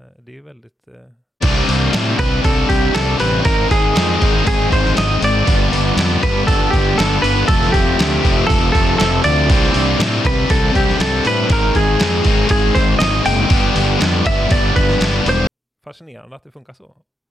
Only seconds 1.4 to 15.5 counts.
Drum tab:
CC |x---------------|----------------|----------------|----------------|
HH |o-o-o-o-o-o-o-o-|o-o-o-o-o-o-o-o-|o-o-o-o-o-o-o-o-|o-o-o-o-o-o-o-o-|
SD |----o-------o---|----o------oo---|----o-------o---|-o--o-------o---|
BD |o-----o-o-o-----|o-o---o-o-o-----|o-----o-o-o-----|o-o---o-o-o-----|

CC |----------------|----------------|----------------|
HH |o-o-o-o-o-o-o-o-|o-o-o-o-o-o-o-o-|o-o-o-o-o-o-o-o-|
SD |-o--o------oo---|----o-------o---|----o------oo---|
BD |o-----o-o-o-----|o-o---o-o-o-----|o-----o-o-o-----|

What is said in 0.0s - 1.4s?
det är väldigt eh,